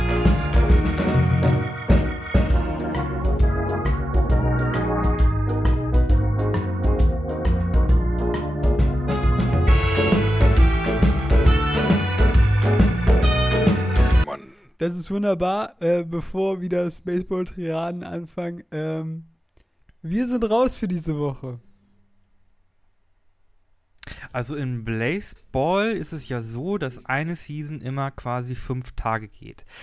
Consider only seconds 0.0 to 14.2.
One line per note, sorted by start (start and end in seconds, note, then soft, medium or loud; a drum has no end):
0.00 0.19 A#1 loud
0.00 0.50 A#2 medium
0.00 0.16 D4 medium
0.00 0.16 F4 medium
0.00 0.18 G#4 loud
0.00 2.47 A#4 medium
0.00 0.69 F5 medium
0.00 0.69 G#5 medium
0.00 0.69 D6 medium
0.08 0.17 A#3 medium
0.08 0.17 D4 medium
0.08 0.18 F4 medium
0.08 0.18 G#4 medium
0.08 clap medium
0.08 closed hi-hat medium
0.17 0.66 G#3 medium
0.17 0.66 D4 medium
0.17 0.55 F4 loud
0.25 0.63 D2 loud
0.25 kick medium
0.25 snare loud
0.25 closed hi-hat medium
0.53 0.58 A#3 medium
0.53 2.01 A#3 medium
0.53 0.58 D4 medium
0.53 2.05 D#4 medium
0.53 0.59 F4 medium
0.53 2.01 F#4 medium
0.53 0.59 A#4 medium
0.53 kick loud
0.53 clap medium
0.53 closed hi-hat medium
0.61 0.69 A#3 medium
0.61 0.69 D4 medium
0.61 0.70 F4 medium
0.61 0.70 G#4 medium
0.69 1.08 D#2 loud
0.69 1.40 D#3 medium
0.69 2.47 D#5 medium
0.69 2.47 F#5 medium
0.69 2.47 C#6 medium
0.69 kick loud
0.69 snare medium
0.84 snare medium
0.98 1.03 A#3 medium
0.98 1.03 C#4 medium
0.98 1.03 D#4 medium
0.98 1.04 F#4 medium
0.98 snare medium
0.98 clap medium
1.05 1.15 A#3 medium
1.05 1.15 C#4 medium
1.05 1.15 D#4 medium
1.05 1.15 F#4 medium
1.05 snare medium
1.14 1.53 F2 medium
1.14 high tom medium
1.30 high tom medium
1.42 1.51 A#3 medium
1.42 1.52 C#4 medium
1.42 1.52 D#4 medium
1.42 1.52 F#4 loud
1.42 clap medium
1.42 high tom medium
1.53 mid tom medium
1.88 2.00 D#2 loud
1.88 1.99 A#3 loud
1.88 2.00 C#4 medium
1.88 2.00 D#4 medium
1.88 2.00 F#4 medium
1.88 kick loud
1.88 snare loud
1.88 crash medium
2.34 2.45 D#2 medium
2.34 2.45 A#3 medium
2.34 2.45 C#4 loud
2.34 2.45 D#4 loud
2.34 kick loud
2.34 snare loud
2.34 crash medium
2.49 2.88 D#2 medium
2.49 3.20 D#3 medium
2.49 3.36 F#3 medium
2.49 2.95 A#3 soft
2.49 2.95 C#4 soft
2.49 2.96 D#4 medium
2.49 3.21 F4 medium
2.49 kick loud
2.49 closed hi-hat medium
2.78 2.87 A#3 medium
2.78 2.87 C#4 medium
2.78 2.87 D#4 medium
2.78 2.88 F#4 medium
2.78 closed hi-hat medium
2.95 3.33 C#2 medium
2.95 3.37 A#3 soft
2.95 3.37 C#4 soft
2.95 3.37 F#4 medium
2.95 cross-stick loud
2.95 closed hi-hat medium
3.23 3.32 A#3 medium
3.23 3.32 C#4 medium
3.23 3.33 D#4 medium
3.23 3.33 G#4 medium
3.23 kick medium
3.23 closed hi-hat medium
3.39 3.78 F#1 medium
3.39 3.75 G#3 soft
3.39 3.75 A#3 soft
3.39 3.76 E4 soft
3.39 3.87 G#4 medium
3.39 kick loud
3.39 closed hi-hat medium
3.43 3.86 C#4 medium
3.67 3.76 A#3 medium
3.67 3.77 C#4 medium
3.67 3.77 E4 soft
3.67 3.77 F#4 medium
3.67 closed hi-hat medium
3.85 4.23 C#2 medium
3.85 4.28 A#3 medium
3.85 4.28 C#4 medium
3.85 4.31 F#4 medium
3.85 kick medium
3.85 cross-stick loud
3.85 closed hi-hat medium
4.13 4.22 A#3 medium
4.13 4.22 C#4 medium
4.13 4.23 E4 medium
4.13 4.23 F#4 medium
4.13 kick medium
4.13 closed hi-hat medium
4.28 4.68 B1 medium
4.28 5.00 B2 medium
4.28 5.01 G#3 medium
4.28 5.01 C#4 soft
4.28 4.73 D#4 medium
4.28 5.17 F#4 medium
4.28 4.77 A#4 loud
4.28 kick loud
4.28 closed hi-hat medium
4.57 4.66 B3 medium
4.57 4.67 D#4 medium
4.57 4.67 F#4 medium
4.57 4.67 G#4 medium
4.57 closed hi-hat medium
4.73 5.13 A#1 medium
4.73 5.90 D#4 soft
4.73 5.90 G#4 medium
4.73 cross-stick medium
4.73 closed hi-hat medium
5.02 5.11 B3 medium
5.02 5.12 D#4 medium
5.02 5.12 F#4 medium
5.02 5.12 G#4 medium
5.02 kick medium
5.02 closed hi-hat medium
5.19 5.65 G#1 medium
5.19 kick medium
5.19 closed hi-hat medium
5.47 5.56 B3 medium
5.47 5.57 D#4 medium
5.47 5.57 F#4 medium
5.47 5.57 A#4 medium
5.47 closed hi-hat medium
5.65 6.03 B1 medium
5.65 kick medium
5.65 cross-stick loud
5.65 closed hi-hat medium
5.92 6.01 B3 medium
5.92 6.02 D#4 medium
5.92 6.02 F#4 medium
5.92 6.02 B4 medium
5.92 kick medium
5.92 closed hi-hat medium
6.09 6.48 G#1 medium
6.09 6.80 G#2 medium
6.09 7.85 A#3 medium
6.09 7.86 C4 soft
6.09 7.86 F#4 medium
6.09 kick medium
6.09 closed hi-hat medium
6.38 6.47 C4 medium
6.38 6.47 D#4 medium
6.38 6.48 F#4 medium
6.38 6.48 G#4 medium
6.38 closed hi-hat medium
6.54 6.93 F#2 medium
6.54 cross-stick loud
6.54 closed hi-hat medium
6.84 6.92 C4 medium
6.84 6.92 D#4 medium
6.84 6.93 F#4 medium
6.84 6.93 G#4 medium
6.84 kick medium
6.84 closed hi-hat medium
6.99 7.38 D#2 medium
6.99 kick medium
6.99 closed hi-hat medium
7.28 7.37 C4 medium
7.28 7.37 D#4 medium
7.28 7.37 F#4 medium
7.28 7.38 A#4 medium
7.28 closed hi-hat medium
7.45 7.70 F2 medium
7.45 kick medium
7.45 cross-stick medium
7.45 closed hi-hat medium
7.59 cross-stick soft
7.73 7.87 A1 medium
7.73 7.82 C4 medium
7.73 7.82 D#4 medium
7.73 7.83 F#4 medium
7.73 7.83 A#4 medium
7.73 kick medium
7.73 closed hi-hat medium
7.89 8.27 A#1 medium
7.89 8.60 A#2 medium
7.89 8.75 G#3 soft
7.89 8.75 D4 soft
7.89 8.75 F4 soft
7.89 kick loud
7.89 closed hi-hat medium
8.18 8.27 A#3 medium
8.18 8.27 D4 medium
8.18 8.28 F4 medium
8.18 8.28 G#4 medium
8.18 closed hi-hat medium
8.34 8.72 D2 medium
8.34 cross-stick loud
8.34 closed hi-hat medium
8.62 8.71 A#3 medium
8.62 8.71 D4 medium
8.62 8.72 F4 medium
8.62 8.72 G#4 medium
8.62 kick medium
8.62 closed hi-hat medium
8.79 9.17 C#2 medium
8.79 9.49 C#3 medium
8.79 9.50 G#3 soft
8.79 9.50 B3 soft
8.79 9.50 F4 soft
8.79 kick medium
8.79 snare medium
9.07 9.16 B3 medium
9.07 9.64 B3 medium
9.07 9.16 C#4 medium
9.07 9.64 F4 medium
9.07 9.17 F4 medium
9.07 9.64 G#4 medium
9.07 9.17 G#4 medium
9.07 snare medium
9.23 9.49 B1 medium
9.23 kick medium
9.23 mid tom medium
9.38 snare medium
9.52 9.66 F1 medium
9.52 9.61 B3 medium
9.52 9.61 C#4 medium
9.52 9.61 F4 medium
9.52 9.62 G#4 medium
9.52 floor tom medium
9.67 10.06 F#1 loud
9.67 10.53 E4 medium
9.67 11.44 A4 medium
9.67 10.41 A4 medium
9.67 10.12 C#5 loud
9.67 11.43 E5 medium
9.67 10.56 F#5 medium
9.67 11.44 C#6 medium
9.67 kick loud
9.67 crash loud
9.96 10.01 A3 medium
9.96 10.01 C#4 medium
9.96 10.01 E4 medium
9.96 10.02 F#4 medium
9.96 10.02 A4 medium
9.96 clap medium
9.96 ride medium
10.04 10.13 A3 medium
10.04 10.13 C#4 medium
10.04 10.13 E4 medium
10.04 10.14 F#4 medium
10.04 10.14 B4 medium
10.12 10.50 G#1 medium
10.12 10.42 B4 loud
10.12 snare loud
10.12 ride medium
10.40 10.49 A3 medium
10.40 10.49 C#4 medium
10.40 10.49 E4 medium
10.40 10.50 F#4 medium
10.40 10.57 A4 loud
10.40 10.50 A4 medium
10.40 kick medium
10.40 clap medium
10.40 ride medium
10.49 snare soft
10.56 10.95 A1 loud
10.56 11.27 A2 medium
10.56 11.42 C#4 medium
10.56 11.42 E4 medium
10.56 11.01 G4 medium
10.56 11.44 G5 medium
10.56 kick loud
10.56 ride medium
10.85 10.94 A3 medium
10.85 10.94 C#4 medium
10.85 10.94 E4 medium
10.85 10.95 G4 medium
10.85 10.95 A4 medium
10.85 clap medium
10.85 ride medium
11.02 11.39 C#2 loud
11.02 11.29 G4 medium
11.02 kick medium
11.02 snare loud
11.02 ride medium
11.17 snare soft
11.31 11.35 A3 medium
11.31 11.35 C#4 medium
11.31 11.35 E4 medium
11.31 11.35 G4 medium
11.31 11.35 A4 medium
11.31 11.47 B4 medium
11.31 kick loud
11.31 clap medium
11.31 ride medium
11.39 11.46 A3 medium
11.39 11.46 C#4 medium
11.39 11.47 E4 medium
11.39 11.47 G4 medium
11.39 11.47 A4 medium
11.46 11.91 D2 loud
11.46 12.16 D3 medium
11.46 11.75 F#4 medium
11.46 11.75 A4 loud
11.46 14.24 B4 medium
11.46 14.24 F#5 medium
11.46 14.24 A5 medium
11.46 13.22 D6 medium
11.46 kick loud
11.46 ride medium
11.75 11.79 A3 medium
11.75 11.79 B3 medium
11.75 11.79 D4 medium
11.75 12.60 F#4 medium
11.75 11.80 F#4 medium
11.75 11.80 A4 medium
11.75 12.35 B4 medium
11.75 clap loud
11.75 ride medium
11.83 11.91 A3 medium
11.83 11.91 B3 medium
11.83 11.92 D4 medium
11.83 11.92 F#4 medium
11.83 11.92 B4 medium
11.90 12.28 F#2 medium
11.90 snare loud
11.90 ride medium
12.18 12.27 A3 medium
12.18 12.27 B3 medium
12.18 12.28 D4 medium
12.18 12.28 F#4 medium
12.18 12.28 A4 medium
12.18 kick medium
12.18 clap medium
12.18 ride medium
12.27 snare soft
12.34 12.73 G#2 loud
12.34 kick loud
12.34 ride medium
12.63 12.71 A3 medium
12.63 12.72 B3 medium
12.63 12.72 D4 medium
12.63 12.72 F#4 medium
12.63 12.72 G#4 loud
12.63 clap medium
12.63 ride medium
12.79 13.17 A#1 loud
12.79 kick medium
12.79 snare loud
12.79 ride medium
13.07 13.11 A3 medium
13.07 13.12 B3 medium
13.07 13.12 D4 medium
13.07 13.12 F#4 medium
13.07 13.13 A4 loud
13.07 kick loud
13.07 clap loud
13.07 ride medium
13.15 13.23 A3 medium
13.15 13.23 B3 medium
13.15 13.23 D4 medium
13.15 13.24 F#4 medium
13.22 13.61 B1 loud
13.22 13.93 B2 medium
13.22 14.08 F#4 medium
13.22 14.08 A4 loud
13.22 13.65 D#5 loud
13.22 14.24 D#6 medium
13.22 kick loud
13.22 ride medium
13.51 13.56 A3 medium
13.51 13.56 B3 medium
13.51 13.56 D#4 medium
13.51 13.57 F#4 medium
13.51 13.57 A4 medium
13.51 clap loud
13.51 ride medium
13.59 13.68 A3 medium
13.59 13.68 B3 medium
13.59 13.68 D#4 medium
13.59 13.69 F#4 medium
13.59 13.69 A4 medium
13.66 14.05 F#2 loud
13.66 snare loud
13.66 ride medium
13.95 14.04 A3 medium
13.95 14.05 B3 medium
13.95 14.05 D#4 medium
13.95 14.05 F#4 medium
13.95 14.05 B4 medium
13.95 14.11 C#5 medium
13.95 kick medium
13.95 clap medium
13.95 ride medium
14.03 snare soft
14.10 14.24 D#2 loud
14.10 14.24 D#4 medium
14.10 14.24 F#4 medium
14.10 14.24 B4 loud
14.10 kick loud
14.10 ride medium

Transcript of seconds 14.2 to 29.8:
Mann. Das ist wunderbar. Äh, bevor wieder Spaceball-Triaden anfangen. Ähm, wir sind raus für diese Woche. Also in Blazeball ist es ja so, dass eine Season immer quasi fünf Tage geht.